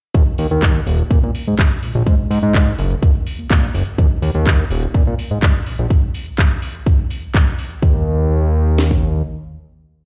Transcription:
0.14 analog synth bass D#2, kick, closed hi-hat
0.38 analog synth bass D#2, open hi-hat
0.51 analog synth bass D#2, closed hi-hat
0.62 kick, clap, closed hi-hat
0.87 analog synth bass D#1, open hi-hat
0.99 closed hi-hat
1.10 analog synth bass A#2, kick, closed hi-hat
1.23 analog synth bass A#2, closed hi-hat
1.35 open hi-hat
1.47 analog synth bass G#2, closed hi-hat
1.59 kick, clap, closed hi-hat
1.71 closed hi-hat
1.83 analog synth bass A#1, open hi-hat
1.95 analog synth bass A#1, closed hi-hat
2.06 analog synth bass G#2, kick, closed hi-hat
2.19 analog synth bass G#2
2.30 analog synth bass G#2, open hi-hat
2.43 analog synth bass G#2, closed hi-hat
2.54 kick, clap, closed hi-hat
2.78 analog synth bass F#1, open hi-hat
2.91 closed hi-hat
3.02 analog synth bass D#2, kick, closed hi-hat
3.15 closed hi-hat
3.27 open hi-hat
3.39 analog synth bass A#2, closed hi-hat
3.50 analog synth bass A#2, kick, clap, closed hi-hat
3.63 closed hi-hat
3.75 analog synth bass F#1, open hi-hat
3.87 closed hi-hat
3.98 analog synth bass D#2, kick, closed hi-hat
4.22 analog synth bass D#2, open hi-hat
4.35 analog synth bass D#2, closed hi-hat
4.46 kick, clap, closed hi-hat
4.70 analog synth bass D#1, open hi-hat
4.83 closed hi-hat
4.94 analog synth bass A#2, kick, closed hi-hat
5.07 analog synth bass A#2, closed hi-hat
5.19 open hi-hat
5.31 analog synth bass G#2, closed hi-hat
5.42 kick, clap, closed hi-hat
5.55 closed hi-hat
5.66 analog synth bass A#1, open hi-hat
5.79 analog synth bass A#1, closed hi-hat
5.90 kick, closed hi-hat
6.14 open hi-hat
6.27 closed hi-hat
6.38 kick, clap, closed hi-hat
6.62 open hi-hat
6.75 closed hi-hat
6.86 kick, closed hi-hat
6.99 closed hi-hat
7.10 open hi-hat
7.23 closed hi-hat
7.34 kick, clap, closed hi-hat
7.47 closed hi-hat
7.59 open hi-hat
7.71 closed hi-hat
7.82 analog synth bass D#2, kick
8.78 snare
8.91 kick

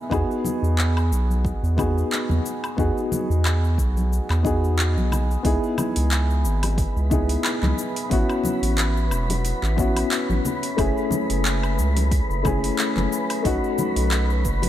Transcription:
Already playing: grand piano B3 D#4 E4 G#4
0.10 analog synth bass E2, grand piano B3 D#4 F#4 G#4, kick, cabasa, low woodblock
0.31 cabasa
0.45 high conga, low conga, cabasa
0.62 analog synth bass E2, cabasa
0.78 clap, cabasa
0.97 cabasa, low woodblock
1.11 analog synth bass B1, cabasa
1.30 high conga, cabasa
1.45 kick, cabasa
1.63 analog synth bass E2, cabasa
1.77 grand piano B3 D#4 F#4 G#4, kick, low conga, cabasa, low woodblock
1.98 cabasa
2.12 clap, cabasa
2.29 analog synth bass E2, high conga, low conga, cabasa
2.46 cabasa
2.64 cabasa, low woodblock
2.77 analog synth bass E2, grand piano B3 D#4 F#4 G#4, kick, cabasa
2.98 cabasa
3.12 high conga, low conga, cabasa
3.30 analog synth bass E2, cabasa
3.45 clap, cabasa, low woodblock
3.64 cabasa
3.78 analog synth bass B1, kick, cabasa
3.97 high conga, cabasa
4.13 cabasa
4.30 analog synth bass E2, clap, cabasa, low woodblock
4.43 grand piano B3 D#4 F#4 G#4, kick, cabasa
4.64 cabasa
4.79 clap, cabasa
4.96 analog synth bass B1, high conga, cabasa
5.12 low conga, cabasa, low woodblock
5.31 cabasa
5.43 analog synth bass C#2, grand piano B3 D#4 E4 G#4, synth texture B4 B5, kick, open hi-hat, cabasa
5.63 cabasa
5.78 high conga, low conga, cabasa, low woodblock
5.96 analog synth bass C#2, open hi-hat, cabasa
6.11 clap, open hi-hat, cabasa
6.30 cabasa
6.45 analog synth bass G#1, cabasa
6.63 open hi-hat, high bongo, high conga, cabasa, low woodblock
6.78 kick, open hi-hat, cabasa
6.96 analog synth bass C#2, cabasa
7.10 grand piano B3 D#4 E4 G#4, kick, low conga, cabasa
7.29 open hi-hat, cabasa
7.45 clap, open hi-hat, cabasa, low woodblock
7.62 analog synth bass C#2, clap, high conga, low conga, cabasa
7.78 cabasa
7.96 open hi-hat, cabasa
8.10 analog synth bass A1, grand piano B3 C#4 E4 F#4, kick, open hi-hat, cabasa
8.30 cabasa, low woodblock
8.44 high conga, low conga, cabasa
8.62 analog synth bass A1, open hi-hat, cabasa
8.78 clap, open hi-hat, cabasa
8.97 cabasa
9.11 analog synth bass E1, cabasa, low woodblock
9.29 open hi-hat, high bongo, high conga, cabasa
9.45 open hi-hat, cabasa
9.62 analog synth bass A1, clap, high bongo, cabasa
9.76 grand piano B3 C#4 E4 F#4, kick, cabasa
9.97 open hi-hat, cabasa, low woodblock
10.11 clap, open hi-hat, cabasa
10.30 analog synth bass A1, high conga, cabasa
10.45 low conga, cabasa
10.63 open hi-hat, high bongo, cabasa
10.77 analog synth bass F#1, grand piano A3 C#4 E4 G#4, kick, open hi-hat, cabasa, low woodblock
10.97 cabasa
11.11 high conga, low conga, cabasa
11.30 analog synth bass F#1, open hi-hat, cabasa
11.45 clap, open hi-hat, cabasa
11.63 cabasa, low woodblock
11.78 analog synth bass C#2, cabasa
11.96 open hi-hat, high bongo, high conga, cabasa
12.11 kick, open hi-hat, cabasa
12.30 analog synth bass F#1, cabasa
12.43 grand piano A3 C#4 E4 G#4, kick, low conga, cabasa, low woodblock
12.64 open hi-hat, cabasa
12.79 clap, open hi-hat, cabasa
12.96 analog synth bass F#1, clap, high conga, low conga, cabasa
13.13 cabasa
13.30 open hi-hat, cabasa, low woodblock
13.43 analog synth bass B1, grand piano A3 C#4 D#4 F#4, kick, open hi-hat, cabasa
13.64 cabasa
13.78 high conga, low conga, cabasa
13.96 analog synth bass B1, open hi-hat, cabasa
14.11 clap, open hi-hat, cabasa, low woodblock
14.30 cabasa
14.45 analog synth bass F#1, kick, cabasa
14.62 open hi-hat, high bongo, high conga, cabasa

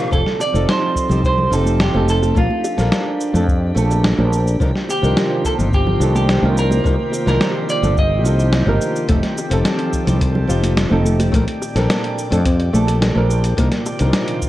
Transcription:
Already playing: clean electric guitar F4, analog synth pad G4
0.11 fretless electric bass F1, nylon-string guitar F3 C4 D#4 A4, analog synth pad F3 C4 D#4 A4, synth texture G4 G5, clean electric guitar A4, kick, cabasa
0.27 snare
0.40 clean electric guitar D5, high bongo, cabasa
0.53 fretless electric bass F1, nylon-string guitar F3 C4 D#4 A4, cabasa
0.69 clean electric guitar C5, snare, cabasa
0.96 kick, cabasa
1.10 fretless electric bass C2, nylon-string guitar F3 C4 D#4 G4, low conga, cabasa
1.24 clean electric guitar C5, kick, cabasa
1.38 low conga
1.50 fretless electric bass F1, nylon-string guitar F3 C4 D#4 G4, clean electric guitar A4, cabasa
1.66 high conga, cabasa
1.80 clean electric guitar G4, snare, cabasa
1.93 fretless electric bass F1, nylon-string guitar F3 C4 D#4 A4, high bongo, high conga
2.08 clean electric guitar A4, cabasa
2.22 high bongo, high conga, cabasa
2.35 fretless electric bass A#1, nylon-string guitar A3 C4 D4 A#4, analog synth pad D4, clean electric guitar F4, kick, cabasa
2.50 high conga
2.64 high bongo, cabasa
2.77 fretless electric bass A#1, nylon-string guitar C4 D4 A4 A#4, snare, cabasa
2.92 snare, cabasa
3.21 cabasa
3.33 fretless electric bass F2, nylon-string guitar A3 C4 D4 A4, low conga, cabasa
3.48 kick, cabasa
3.75 fretless electric bass A#1, nylon-string guitar A3 C4 D4 A4, cabasa
3.91 high bongo, cabasa
4.05 snare, cabasa
4.17 fretless electric bass A#1, nylon-string guitar C4 D4 A4 A#4, high conga
4.33 cabasa
4.47 cabasa
4.60 fretless electric bass C2, analog synth pad C3 D#3 A#3 F4 C5, nylon-string guitar F3 D4 D#4 A#4, kick, cabasa
4.76 snare
4.89 clean electric guitar G4, high bongo, cabasa
5.02 fretless electric bass C2, nylon-string guitar F3 D4 D#4 A#4, cabasa
5.17 snare, cabasa
5.45 clean electric guitar A4, kick, cabasa
5.58 fretless electric bass G1, nylon-string guitar F3 D4 D#4 A4, low conga, cabasa
5.73 clean electric guitar G4, kick, cabasa
5.87 low conga
6.00 fretless electric bass C2, nylon-string guitar F3 D4 D#4 A4, cabasa
6.15 clean electric guitar G4, high conga, cabasa
6.29 snare, cabasa
6.42 fretless electric bass C2, nylon-string guitar F3 D4 D#4 A#4, high bongo, high conga
6.57 clean electric guitar A#4, cabasa
6.71 high bongo, high conga, cabasa
6.84 fretless electric bass C2, nylon-string guitar F3 D4 D#4 A#4, kick, cabasa
6.99 high conga
7.12 high bongo, cabasa
7.26 fretless electric bass C2, nylon-string guitar F3 D4 D#4 A#4, clean electric guitar A#4, snare, cabasa
7.41 snare, cabasa
7.69 clean electric guitar D5, cabasa
7.82 fretless electric bass G1, nylon-string guitar F3 D4 D#4 A4, low conga, cabasa
7.97 clean electric guitar D#5, kick, cabasa
8.24 fretless electric bass C2, nylon-string guitar F3 C4 D#4 A4, cabasa
8.39 high bongo, cabasa
8.53 snare, cabasa
8.66 fretless electric bass G1, nylon-string guitar F3 D4 D#4 A#4, high conga
8.82 cabasa
8.96 cabasa
9.08 fretless electric bass F1, nylon-string guitar F3 C4 D#4 A4, analog synth pad F3 C4 A4, synth arpeggio sound A3, kick, closed hi-hat, cabasa
9.23 snare, closed hi-hat
9.37 high bongo, cabasa
9.50 fretless electric bass F1, nylon-string guitar F3 C4 D#4 A4, closed hi-hat, cabasa
9.65 snare, closed hi-hat, cabasa
9.79 closed hi-hat
9.93 kick, cabasa
10.06 fretless electric bass C2, nylon-string guitar F3 C4 D#4 G4, closed hi-hat, low conga, cabasa
10.21 kick, closed hi-hat, cabasa
10.35 low conga
10.47 fretless electric bass F1, nylon-string guitar F3 C4 D#4 G4, synth arpeggio sound F4, cabasa
10.62 closed hi-hat, high conga, cabasa
10.77 snare, closed hi-hat, cabasa
10.89 fretless electric bass F1, nylon-string guitar F3 C4 D#4 A4, high bongo, high conga
11.05 synth arpeggio sound A3, cabasa
11.19 closed hi-hat, high bongo, high conga, cabasa
11.32 fretless electric bass A#1, analog synth pad A#2 D5, nylon-string guitar A3 C4 D4 A#4, kick, closed hi-hat, cabasa
11.47 closed hi-hat, high conga
11.61 high bongo, cabasa
11.75 fretless electric bass A#1, nylon-string guitar C4 D4 A4 A#4, snare, closed hi-hat, cabasa
11.89 synth arpeggio sound A#3, snare, closed hi-hat, cabasa
12.04 closed hi-hat
12.18 cabasa
12.30 fretless electric bass F2, nylon-string guitar A3 C4 D4 A4, closed hi-hat, low conga, cabasa
12.45 synth arpeggio sound C4, kick, closed hi-hat, cabasa
12.60 closed hi-hat
12.73 fretless electric bass A#1, nylon-string guitar A3 C4 D4 A4, synth arpeggio sound A3, cabasa
12.87 closed hi-hat, high bongo, cabasa
13.01 synth arpeggio sound A#3, snare, closed hi-hat, cabasa
13.14 fretless electric bass A#1, nylon-string guitar C4 D4 A4 A#4, high conga
13.30 cabasa
13.44 closed hi-hat, cabasa
13.57 fretless electric bass C2, analog synth pad C3 D#3 F4, nylon-string guitar F3 D4 D#4 A#4, synth arpeggio sound A#3, kick, closed hi-hat, cabasa
13.72 snare, closed hi-hat
13.86 high bongo, cabasa
13.99 fretless electric bass C2, nylon-string guitar F3 D4 D#4 A#4, closed hi-hat, cabasa
14.13 snare, closed hi-hat, cabasa
14.28 closed hi-hat
14.42 kick, cabasa

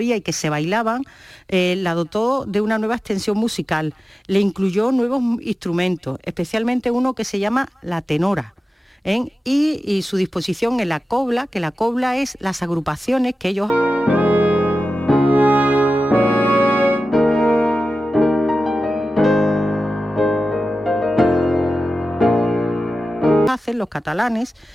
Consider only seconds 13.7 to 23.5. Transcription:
Already playing: upright piano A#1 A#2 C#4 F4 A#4, horn section A#3 C#4 F4 A#4
14.06 upright piano F1 F2 G#3 C4 D#4 F4 C5, horn section G#3 C4 D#4 G#4
15.08 upright piano C#2 C#3 C#4 F4 G#4, horn section G#3 C#4 F4 G#4
16.10 upright piano A#1 A#2 G#3 C#4 D4 F#4 A#4, horn section C#4 F#4 G#4 C#5
17.12 upright piano D#2 D#3 D#4 G#4 A#4, horn section A#3 D#4 A#4
18.13 upright piano D#2 D#3 D#4 G4 G#4
18.22 upright piano A#4
18.49 upright piano A#5
18.66 upright piano G5
18.83 upright piano D#5
19.16 upright piano G#1 G#2 D#4 G#4 B4
19.24 upright piano C5
20.16 upright piano D#4 G#4 C5
20.52 upright piano A#4 D#5
20.86 upright piano C5 F5
21.02 upright piano A#4 D#5
21.17 upright piano F1 F2 D#4 F4 A4 C5 F5
22.20 upright piano A#1 A#2 D4 F4 G#4 A#4 F5
23.21 upright piano D#2 D#3 D#4 G4 A#4, horn section G#3 D#4 G#4
23.29 upright piano G#4

